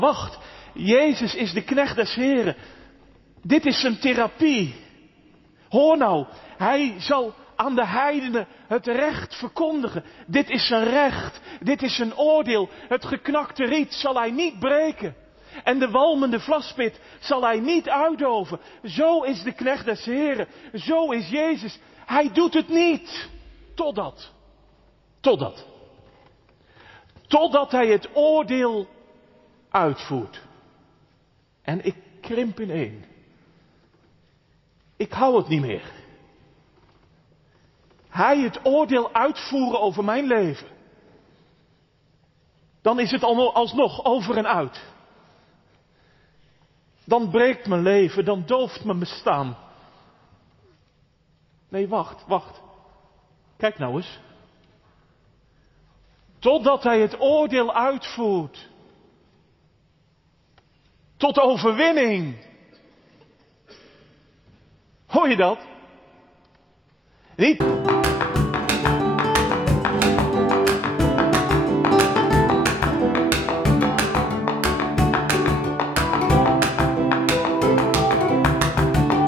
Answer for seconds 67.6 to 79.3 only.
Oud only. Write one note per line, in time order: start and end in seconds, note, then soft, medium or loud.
73.65 73.80 D4 medium
73.81 74.15 C4 medium
74.15 74.20 B3 medium
74.30 74.65 A3 medium
74.65 74.80 F#4 medium
75.31 75.64 F#4 medium
75.64 75.97 D4 medium
75.97 76.21 E4 medium
76.21 76.29 F#4 medium
76.30 76.61 G4 loud
77.31 77.61 B4 loud
77.62 77.93 A4 loud
77.94 78.21 G4 medium
78.21 78.28 F#4 medium
78.28 78.59 E4 medium
79.11 79.27 G4 medium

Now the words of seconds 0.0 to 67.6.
wacht, Jezus is de knecht des Heren. Dit is zijn therapie. Hoor nou, hij zal aan de heidenen het recht verkondigen. Dit is zijn recht, dit is zijn oordeel. Het geknakte riet zal hij niet breken. En de walmende vlaspit zal hij niet uitdoven. Zo is de knecht des Heren. Zo is Jezus. Hij doet het niet. Totdat. Totdat. Totdat hij het oordeel uitvoert. En ik krimp in één. Ik hou het niet meer. Hij het oordeel uitvoeren over mijn leven. Dan is het alsnog over en uit. Dan breekt mijn leven, dan dooft mijn bestaan. Nee, wacht, wacht. Kijk nou eens. Totdat hij het oordeel uitvoert. Tot overwinning. Hoor je dat? Niet